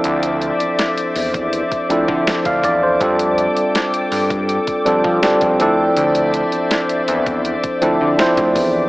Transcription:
<<
  \new Staff \with { instrumentName = "Ambient pad" } { \time 4/4 \key d \minor \tempo 4 = 81 << { d'''1~ | d'''1~ | d'''1 | } \\ { <c'' d'' e''>1 | <a' g''>2.~ <a' g''>8 <c'' d'' e''>8~ | <c'' d'' e''>1 | } >> }
  \new Staff \with { instrumentName = "Tine electric piano" } { \time 4/4 \key d \minor << { r2. r16 <d'' f''>16 d''16 <a' c''>16~ | <a' c''>16 r2. r8. | r1 | } \\ { <f c' d' e' a'>4 r4. <f c' d' e' a'>8 r4 | <g c' d' f' a'>4. r4 <g c' d' f' a'>8 <g c' d' f' g'>8 <f c' d' e' a'>8~ | <f c' d' e' a'>4 r4. <f c' d' e' a'>8 <f c' d' e' c''>4 | } >> }
  \new Staff \with { instrumentName = "Analog synth bass" } { \clef bass \time 4/4 \key d \minor d,8. e,16 r8 e,8. r16 d,16 d16 r16 d,16 e,8 | f,8. g,16 r8 g,8. r16 f,16 f16 r16 f,16 d,8 | d,8. e,16 r8 e,8. r16 d,16 d16 r16 d,16 e,8 | }
  \new DrumStaff \with { instrumentName = "Drums" } \drummode { \time 4/4 hh16 hh16 hh16 hh16 <hh sn>16 hh16 hho16 <hh bd>16 hh16 <hh bd>16 hh16 bd16 <hh sn>16 <hh bd>16 <hh bd>8 | <hh bd>16 hh16 hh16 hh16 <hh sn>16 hh16 hho16 <hh bd>16 hh16 <hh bd>16 hh16 bd16 <hh sn>16 <hh bd>16 hh8 | hh16 hh16 hh16 hh16 <hh sn>16 hh16 hh16 <hh bd>16 hh16 <hh bd>16 hh8 <hh sn>16 <hh bd>16 <hho bd>8 | }
>>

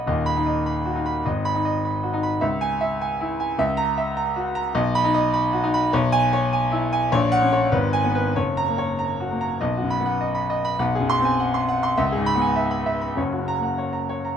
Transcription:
<<
  \new Staff \with { instrumentName = "Grand piano" } { \time 2/4 \key b \major \tempo 4 = 101 << { \tuplet 3/2 { r8 b''4 } r4 | \tuplet 3/2 { r8 b''4 } r4 | \tuplet 3/2 { r8 gis''4 } r4 | \tuplet 3/2 { r8 ais''4 } r4 |
\tuplet 3/2 { r8 b''4 } r4 | \tuplet 3/2 { r8 gis''4 } r4 | \tuplet 3/2 { r8 fis''4 r8 gis''4 } | \tuplet 3/2 { r8 ais''4 } r4 |
r8 b''8 r4 | r8 bis''8 r4 | r8 b''8 r4 | r8 ais''8 r4 | } \\ { \tuplet 3/2 { dis''4 dis''8 b''8 fis'8 b''8 } | \tuplet 3/2 { dis''4 dis''8 b''8 fis'8 b''8 } | \tuplet 3/2 { e''4 e''8 gis''8 e'8 gis''8 } | \tuplet 3/2 { e''4 e''8 ais''8 fis'8 ais''8 } |
\tuplet 3/2 { dis''4 dis''8 b''8 fis'8 b''8 } | \tuplet 3/2 { cis''4 cis''8 gis''8 e'8 gis''8 } | \tuplet 3/2 { cis''4 cis''8 b'4 b'8 } | \tuplet 3/2 { cis''4 cis''8 ais''8 fis'8 ais''8 } |
dis''16 fis'8 fis''16 dis''16 b''16 dis''16 b''16 | fis''16 gis'8 gis''16 fis''16 bis''16 fis''16 bis''16 | e''16 gis'8 gis''16 e''16 b''16 e''16 b''16 | cis''16 fis'8 fis''16 cis''16 ais''16 cis''16 ais''16 | } >> }
  \new Staff \with { instrumentName = "Grand piano" } { \clef bass \time 2/4 \key b \major <dis,, dis,>8 dis'8 r8 dis'8 | gis,,8 dis'8 r8 dis'8 | cis,2 | cis,2 |
b,,8 dis'8 r8 dis'8 | b,,2 | ais,,8 cis'8 gis,,8 b8 | fis,,8 ais8 r8 ais8 |
\tuplet 3/2 { b,,8 fis,8 b8 } r4 | \tuplet 3/2 { b,,8 fis,8 bis8 } r4 | \tuplet 3/2 { cis,8 gis,8 b8 } r4 | \tuplet 3/2 { <fis,, fis,>8 cis8 ais8 } r4 | }
>>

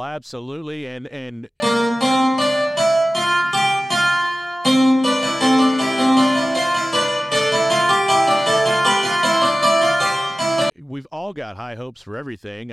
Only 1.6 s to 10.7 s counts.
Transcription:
\new Staff \with { instrumentName = "Harpsichord" } { \time 4/4 \key c \mixolydian \tempo 4 = 79 << { bes8 c'8 d'8 e'8 f'8 g'8 f'4 | c''8 b'8 a'8 g'8 f'8 c''8 b'8 a'8 | f'8 g'8 a'8 b'8 c''8 d''8 c''4 | } \\ { r1 | c'8 d'16 e'16 c'16 d'16 e'16 c'16 d'16 e'16 f'16 e'16 d'8 d'16 e'16 | r16 g'16 e'16 d'16 e'16 f'16 g'16 f'16 e'16 d'16 e'16 f'16 g'8 e'16 d'16 | } >> }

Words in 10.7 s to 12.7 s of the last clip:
we've all got high hopes for everything.